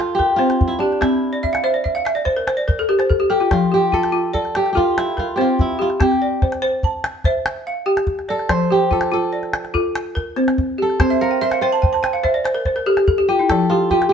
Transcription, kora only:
Already playing: F4 G4 A4
0.15 G4
0.36 F4
0.68 E4
0.79 D4
1.01 E4
3.30 G4
3.53 F4
3.74 G4
3.94 A4
4.34 A4
4.56 G4
4.73 G4
4.77 F4
4.98 E4
5.19 F4
5.36 G4
5.41 F4
5.61 E4
5.81 F4
6.02 G4
8.30 A4
8.50 C5
8.72 G4
8.92 A4
9.13 A4
10.82 A4
11.00 C5
11.21 A#4
11.42 C5
11.61 C5
13.28 G4
13.49 A4
13.70 F4
13.91 G4
14.09 G4

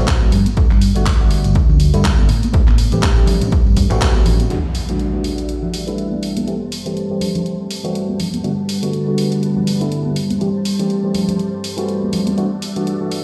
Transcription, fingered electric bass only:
Already playing: A2
0.22 A1
0.33 G2
0.57 G1
0.71 G2
0.96 G1
1.45 G1
1.55 muted fingered electric bass stroke
1.69 D2
1.94 G2
2.19 G1
2.29 A2
2.54 A1
2.68 A2
2.92 A1
3.28 muted fingered electric bass stroke
3.42 A1
3.66 G2
3.91 A2
4.26 A1

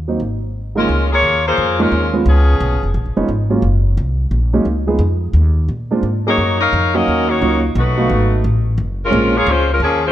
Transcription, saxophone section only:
0.78 G#3 C#4 F4 A#4
1.12 A#3 F4 G#4 C#5
1.47 A#3 F4 G#4 C5
1.81 G#3 C#4 F4 A#4
2.29 F3 B3 C#4 G#4
6.28 A#3 D#4 F#4 C#5
6.61 D#4 A#4 C#5 F5
6.95 C#4 F#4 A#4 D#5
7.29 A#3 D#4 F#4 C#5
7.77 A3 D#4 F#4 B4
9.05 G#3 C#4 F4 A#4
9.37 A#3 F4 G#4 C#5
9.49 G#3 C#4 F4 C5
9.73 G#3 C#4 F4 A#4
9.82 F3 A#3 C#4 G#4
10.07 G#3 C#4 F4 C5

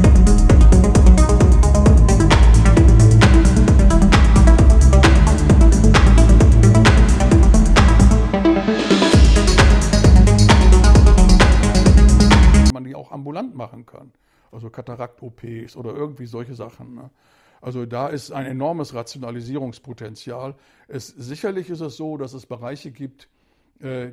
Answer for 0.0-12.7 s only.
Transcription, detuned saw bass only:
0.15 D#1
0.27 D#1
0.38 D#1
0.61 G#1
0.72 G#1
0.83 G#1
1.06 B1
1.18 B1
1.29 B1
1.52 C#2
1.63 C#2
1.74 C#2
1.97 A1
2.09 A1
2.20 G1
2.43 A1
2.54 A1
2.65 A1
2.88 A2
3.00 A2
3.11 A2
3.34 B1
3.45 B1
3.56 B1
3.79 E1
3.91 E1
4.02 E1
4.25 A1
4.36 A1
4.47 A1
4.70 C2
4.81 C2
4.93 C2
5.15 D2
5.27 D2
5.38 D2
5.61 A1
5.72 A1
5.84 G1
6.06 A1
6.18 A1
6.29 A1
6.52 A2
6.63 A2
6.74 A2
6.97 B1
7.09 B1
7.20 B1
7.43 E1
7.54 E1
7.65 E1
7.88 A1
8.00 A1
8.11 A1
9.25 G#1
9.36 G#1
9.47 F#1
9.70 G#1
9.81 G#1
9.93 G#1
10.15 G#2
10.27 G#2
10.38 G#2
10.61 A#1
10.72 A#1
10.84 A#1
11.06 D#1
11.18 D#1
11.29 D#1
11.52 G#1
11.63 G#1
11.74 G#1
11.97 B1
12.09 B1
12.20 B1
12.43 C#2
12.54 C#2
12.65 C#2

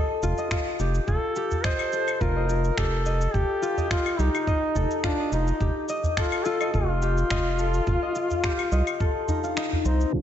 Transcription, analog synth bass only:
0.23 F1
0.80 F1
1.08 F1
2.21 F1
2.78 F1
3.34 F1
4.19 C2
4.76 F1
5.32 F1
5.61 F1
6.74 F1
7.31 F1
7.87 F1
8.72 C2
9.85 C2

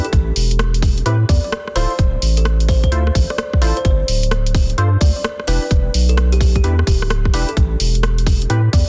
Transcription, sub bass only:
0.13 A1
0.36 E1
1.06 A2
1.29 E2
1.76 D1
1.99 D1
2.22 A1
2.92 D2
3.15 A1
3.62 A1
3.85 G1
4.08 D1
4.78 G2
5.01 D2
5.48 E1
5.71 E1
5.94 B1
6.64 E2
6.87 D1
7.34 E1
7.57 A1
7.80 E1
8.50 A2
8.73 E2

